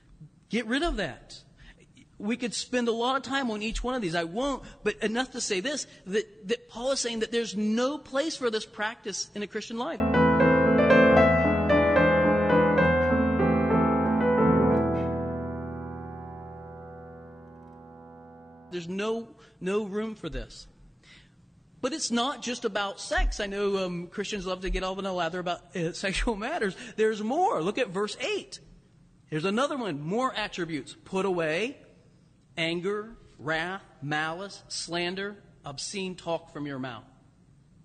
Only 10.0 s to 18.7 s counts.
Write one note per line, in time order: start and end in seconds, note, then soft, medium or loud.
10.00 11.12 E2 soft
10.00 10.12 A3 soft
10.00 10.12 C4 soft
10.00 10.14 E5 medium
10.14 10.38 E3 soft
10.14 10.38 A3 soft
10.14 10.38 C4 soft
10.14 10.40 B4 medium
10.40 10.63 E3 soft
10.40 10.64 A3 soft
10.40 10.64 C4 soft
10.40 10.78 C5 medium
10.66 10.89 A3 soft
10.66 10.89 C4 soft
10.78 10.91 D5 medium
10.90 11.15 E3 soft
10.90 11.15 A3 soft
10.90 11.15 C4 soft
10.90 11.17 C5 medium
11.12 11.40 E2 soft
11.17 11.70 E5 medium
11.44 11.68 G#3 soft
11.44 11.68 D4 soft
11.69 11.95 E3 soft
11.69 11.95 G#3 soft
11.69 11.95 D4 soft
11.69 11.97 D5 medium
11.96 12.22 E3 soft
11.96 12.22 G#3 soft
11.96 12.22 D4 soft
11.96 12.51 C5 medium
12.25 12.49 G#3 soft
12.25 12.49 D4 soft
12.49 12.77 E3 soft
12.49 12.77 G#3 soft
12.49 12.77 D4 soft
12.49 12.78 B4 medium
12.78 13.08 E2 soft
12.78 13.38 C5 medium
13.10 13.37 A3 soft
13.10 13.37 C4 soft
13.39 13.68 E3 soft
13.39 13.69 A3 soft
13.39 13.69 C4 soft
13.39 13.71 G4 medium
13.70 14.02 E3 soft
13.70 14.02 A3 soft
13.70 14.02 C4 soft
13.70 14.21 A4 soft
14.05 14.35 A3 soft
14.05 14.35 C4 soft
14.21 14.38 B4 soft
14.38 14.68 E3 soft
14.38 14.69 A3 soft
14.38 14.69 C4 soft
14.38 14.71 A4 soft
14.45 17.44 E2 soft
14.52 17.51 B2 soft
14.59 17.58 G3 soft
14.65 17.64 B3 soft
14.70 17.69 E4 soft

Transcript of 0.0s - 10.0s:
Get rid of that. We could spend a lot of time on each one of these. I won't, but enough to say this, that, that Paul is saying that there's no place for this practice in a Christian life.